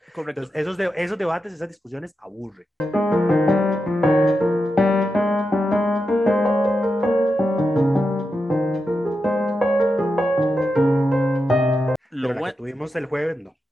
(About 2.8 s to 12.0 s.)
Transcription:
2.93 G#3 G#4
3.12 F3 A#4
3.29 D#3 C5
3.48 G3
3.86 F3
4.03 D#3 C#5
4.40 F3 A#4
4.77 G3
5.15 G#3
5.52 G3
5.72 G#3
6.08 A#3
6.26 G#3 C5
6.45 C#5
6.65 C5
6.83 A#4
7.03 A#3 C#5
7.39 G3
7.58 D#3
7.76 C#3 A#4
7.95 G3
8.32 F3
8.50 D#3 C5
8.86 F3 A#4
9.05 G#4
9.24 G#3 C5
9.61 C#5
9.80 A#4
9.98 F3 G#4
10.18 C#5
10.37 D#3
10.57 C5
10.75 C#3 A#4
11.12 C5
11.50 C3 D#5
11.88 C5

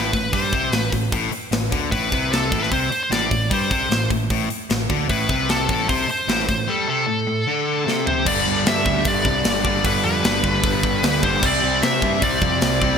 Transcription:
Already playing: A1 A2 B4
0.13 A1 A2, kick, open hi-hat
0.33 G2 G3 C5, kick, open hi-hat
0.53 C2 C3, kick, open hi-hat
0.72 A1 A2 B4, snare, open hi-hat
0.92 A1 A2, kick, open hi-hat
1.12 A1 A2, kick, open hi-hat
1.32 muted distorted electric guitar stroke, muted overdriven electric guitar stroke, open hi-hat
1.51 A1 A2, snare, open hi-hat
1.72 D2 D3, kick, open hi-hat
1.91 A1 A2 B4, kick, open hi-hat
2.11 C2 C3, kick, open hi-hat
2.33 A4, snare, open hi-hat
2.52 A1 A2, kick, open hi-hat
2.63 B4, snare
2.72 C2 C3 C5, kick, open hi-hat
2.91 muted distorted electric guitar stroke, muted overdriven electric guitar stroke, open hi-hat
3.03 C5
3.11 A1 A2 D5, snare, open hi-hat
3.31 A1 A2, kick, open hi-hat
3.50 G2 G3 C5, kick, open hi-hat
3.70 C2 C3, kick, open hi-hat
3.90 A1 A2, snare, open hi-hat
4.10 A1 A2, kick, open hi-hat
4.30 A1 A2, kick, open hi-hat
4.50 muted distorted electric guitar stroke, muted overdriven electric guitar stroke, open hi-hat
4.70 A1 A2, snare, open hi-hat
4.89 D2 D3, kick, open hi-hat
5.09 A1 A2 B4, kick, open hi-hat
5.29 C2 C3, kick, open hi-hat
5.49 A4, snare, open hi-hat
5.69 A1 A2, kick, open hi-hat
5.89 C2 C3 C5, kick, open hi-hat
6.08 C5, muted picked electric bass stroke, muted distorted electric guitar stroke, muted overdriven electric guitar stroke, open hi-hat
6.28 A1 A2, snare, open hi-hat
6.40 snare
6.48 A1 A2, kick, open hi-hat
6.68 G3 A4
6.88 C3 A4
7.07 A2
7.27 A2
7.47 D3
7.86 C3, snare
8.07 C5, floor tom
8.25 G1 G2 D3 G3 B3 D4 A4 D5, kick, crash
8.46 G1
8.66 G2 E5, snare, open hi-hat
8.86 D2, kick
9.04 G1 G2 D3 G3 B3 D4 D5, kick, open hi-hat
9.25 C2, kick
9.44 G1, snare, open hi-hat
9.64 G1 G2 D3 G3, kick
9.84 G1 G2 D3 G3 B3 D4 B4, kick, open hi-hat
10.05 F2 B4
10.24 G1, snare, open hi-hat
10.44 G1, kick
10.63 G1 G2 D3 G3 B3 D4, kick, open hi-hat
10.83 G1, kick
11.03 D2, snare, open hi-hat
11.22 G1 G2 D3 G3 C5, kick
11.42 C2 C3 G3 C4 E4 G4 D5, kick, crash
11.46 D5
11.63 C2
11.83 C3 E5, snare, open hi-hat
12.02 G2, kick
12.21 C2 C3 G3 C4 E4 D5, kick, open hi-hat
12.42 F2, kick
12.61 C2, snare, open hi-hat
12.81 C2 C3 G3 C4, kick

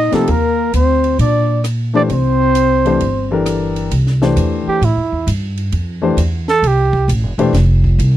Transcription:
Already playing: D#4 D#5
0.11 C3 F3 A3 A#3 D#4 G4 A4, muted upright bass stroke, snare, ride
0.27 D#2 A#3 A#4, ride
0.73 D2 C4 C5, hi-hat pedal, ride
1.04 ride
1.19 A#2 D4 D5, ride
1.64 cross-stick, hi-hat pedal, ride
1.93 E3 A3 D4 G4 C5 D5
2.09 C2 C4 C5, ride
2.55 hi-hat pedal, ride
2.85 E3 A3 D4 G4 C5, ride
3.00 G1, ride
3.31 E3 D4 G4 A4 A#4
3.46 cross-stick, hi-hat pedal, ride
3.76 ride
3.91 C2, ride
4.07 snare
4.22 E3 A3 D4 G4 C5, snare
4.36 E2, hi-hat pedal, ride
4.67 G4, muted upright bass stroke
4.81 A2 E4, ride
4.96 F2
5.12 E2
5.27 G2, hi-hat pedal, ride
5.57 ride
5.72 F2, ride
6.02 E3 A3 D4 G4 C5
6.17 E2, hi-hat pedal, ride
6.48 A4, snare
6.62 C2, ride
6.67 G4
6.93 kick
7.08 A1, hi-hat pedal, ride
7.23 F1
7.38 E1 E3 A3 D4 G4 C5, ride
7.53 F1, snare, ride
7.84 kick
7.99 C2, hi-hat pedal, ride

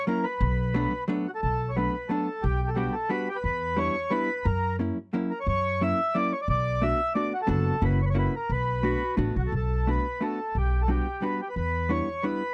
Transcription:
0.07 F#3 A#3 C#4 E4 A#4
0.24 B4
0.41 B1
0.74 F#3 A3 B3 D4
1.08 F#3 A3 B3 D4
1.28 F#4
1.35 A4
1.42 B1 A4
1.69 C#5
1.76 F#3 A3 B3 D4 B4
2.09 F#3 A3 B3 D4 A4
2.43 B1 G4
2.68 A4
2.75 G3 B3 D4 F#4 G4
2.92 A4
3.09 G3 B3 D4 F#4 B4
3.29 G4
3.36 B4
3.44 E2 B4
3.76 G3 B3 D4 E4 C#5
4.10 G3 B3 D4 E4 B4
4.45 F#2 A#4
4.79 F#3 A#3 C#4 E4
5.13 F#3 A#3 C#4 E4
5.31 A#4
5.40 C#5
5.47 F#2 C#5
5.81 F#3 A#3 C#4 E4 E5
6.14 F#3 A#3 C#4 E4 D5
6.33 C#5
6.42 D5
6.48 B1 D5
6.82 A3 B3 D4 F#4 E5
7.15 A3 B3 D4 F#4 D5
7.34 F#4
7.42 A4
7.47 F#1 F#3 B3 D4 F#4 A4
7.81 F#1 A#3 C#4 E4 F#4 B4
8.02 B4 C#5
8.10 C#5
8.15 A#3 C#4 E4 F#4 B4
8.36 A#4
8.49 B1 B4
8.82 A3 B3 D4 F#4
9.17 A1 A3 B3 D4 F#4
9.36 B1 F#4
9.47 A4
9.52 B1 A4
9.87 A3 B3 D4 F#4 B4
10.21 A3 B3 D4 F#4 A4
10.55 B1 G4
10.82 A4
10.88 G3 B3 D4 F#4 G4
11.22 G3 B3 D4 F#4 B4
11.42 G4
11.49 B4
11.56 E2 B4
11.89 G3 B3 D4 E4 C#5
12.23 G3 B3 D4 E4 B4

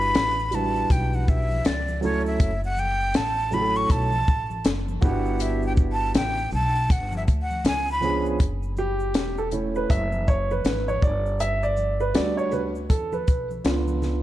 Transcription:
Already playing: G1 G3 D4 E4 F#4 B4 B5
0.01 shaker
0.15 A1, snare, closed hi-hat, shaker
0.39 shaker
0.51 G3 D4 E4, closed hi-hat, low conga, shaker
0.53 F#4 B4 A5, shaker
0.75 shaker
0.90 B1 G5, kick, closed hi-hat, shaker
1.13 F#5, high conga, shaker
1.28 E5, kick, shaker
1.51 high conga, shaker
1.65 C#2 D5, snare, closed hi-hat, high conga, shaker
1.88 high conga, shaker
2.01 F#3 A3 C#4 E4 A4 C#5, low conga, shaker
2.26 E5, shaker
2.40 F#1, kick, closed hi-hat, shaker
2.63 F#5, shaker
2.77 G5, high conga, shaker
3.01 shaker
3.14 A1 A5, snare, closed hi-hat, shaker
3.38 shaker
3.51 F#3 A3 C#4, low conga, shaker
3.53 E4 G4 B5, shaker
3.61 A4
3.75 C#6, shaker
3.90 B1 A5, kick, closed hi-hat, shaker
4.12 high conga, shaker
4.28 A1, kick, shaker
4.50 high conga, shaker
4.64 F#1, snare, closed hi-hat, high conga, shaker
4.88 high conga, shaker
5.01 G1 B3 D4 E4 F#4 G4 F#5, kick, low conga, shaker
5.26 shaker
5.39 E5, closed hi-hat, shaker
5.62 shaker
5.67 G5
5.77 kick, shaker
5.92 A5
6.00 shaker
6.15 A1 G5, snare, closed hi-hat, low conga, shaker
6.38 shaker
6.51 B1 A5, low conga, shaker
6.75 shaker
6.89 G1 F#5, kick, closed hi-hat, shaker
7.12 high conga, shaker
7.17 E5
7.28 D2, kick, closed hi-hat, shaker
7.42 F#5
7.51 high conga, shaker
7.64 C#2 G#5, snare, closed hi-hat, high conga, shaker
7.88 B5, shaker
8.01 F3 B3 C#4 D4 G#4, low conga, shaker
8.26 shaker
8.39 F#1, kick, closed hi-hat, shaker
8.63 shaker
8.77 G4, high conga, shaker
9.00 shaker
9.14 E1, snare, closed hi-hat, shaker
9.38 A4, shaker
9.51 A3 C#4 E4, closed hi-hat, low conga, shaker
9.75 B4, shaker
9.90 F#1 E5, kick, closed hi-hat, shaker
10.12 high conga, shaker
10.28 C#5, kick, shaker
10.51 B4, high conga, shaker
10.65 G#1, snare, closed hi-hat, high conga, shaker
10.88 C#5, high conga, shaker
11.02 G1 D5, kick, low conga, shaker
11.26 shaker
11.40 E5, closed hi-hat, shaker
11.63 D5, shaker
11.77 high conga, shaker
12.00 B4, shaker
12.14 D2 G3 D4 F#4 D5, snare, closed hi-hat, shaker
12.37 C#5, shaker
12.51 B4, low conga, shaker
12.75 shaker
12.90 E2 A4, kick, closed hi-hat, shaker
13.12 B4, high conga, shaker
13.28 B1, kick, closed hi-hat, shaker
13.51 high conga, shaker
13.64 C#2 B3 D4 F4, snare, closed hi-hat, high conga, shaker
13.88 high conga, shaker
14.02 snare, low conga, shaker

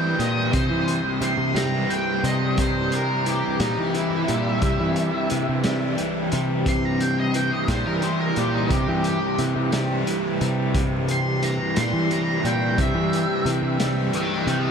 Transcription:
Already playing: C2 G2 C3 E3 G3 G5
0.19 A#2 G3 D#5, closed hi-hat
0.38 C3
0.52 C3 E3 G3 G4 C5, kick, closed hi-hat
0.71 E3
0.88 closed hi-hat
1.00 C2
1.21 C3 E3 C6, closed hi-hat
1.37 C3
1.55 C3 G3 A#5, snare, closed hi-hat
1.62 G2
1.90 E3 G5, closed hi-hat
2.24 C3 G3 D#5, closed hi-hat
2.58 C3 C5, kick, closed hi-hat
2.87 C3
2.92 A#4, closed hi-hat
3.26 E3 G4, closed hi-hat
3.46 C2
3.60 A#2 G3 D#4, snare, closed hi-hat
3.77 E3
3.94 E3 E4, closed hi-hat
4.08 G2
4.28 A#2 G3, closed hi-hat
4.62 C3, kick, closed hi-hat
4.70 C3
4.80 E3
4.96 closed hi-hat
5.30 C3 E3, closed hi-hat
5.35 C3
5.49 C3
5.64 C3 G3, snare, closed hi-hat
5.98 C2 E3, closed hi-hat
6.32 C3 G3, closed hi-hat
6.61 G2
6.66 C3 C6, kick, closed hi-hat
6.85 A#5
7.00 G5, closed hi-hat
7.20 C3 D#5
7.34 E3 G5, closed hi-hat
7.53 D#5
7.68 A#2 G3 C5, kick, snare, closed hi-hat
7.84 C3 E3 A#4
8.02 E3 C5, closed hi-hat
8.21 A#4
8.36 A#2 G3 G4, closed hi-hat
8.46 C2
8.54 D#4
8.70 C3 G4, kick, closed hi-hat
8.89 E3
9.04 G2 G4, closed hi-hat
9.39 C3 E3, closed hi-hat
9.56 C3
9.69 C3, snare, closed hi-hat
9.74 G3
10.07 E3, closed hi-hat
10.33 C3
10.41 C3 G3, closed hi-hat
10.75 C3, kick, closed hi-hat
10.94 C2
11.08 C6, closed hi-hat
11.43 E3 A#5, closed hi-hat
11.55 G2
11.76 A#2 G3 C6, snare, closed hi-hat
11.93 E3
12.11 E3 A#5, closed hi-hat
12.20 C3
12.44 A#2 G3 G5, closed hi-hat
12.78 C3 E5, kick, closed hi-hat
12.94 E3
13.13 closed hi-hat
13.45 C2 C3 E3, closed hi-hat
13.63 C3
13.80 C3 G3, snare, closed hi-hat
14.06 G2
14.13 E3 D#5 G5, closed hi-hat
14.47 C3 G3 D#5 G5, closed hi-hat
14.67 C3

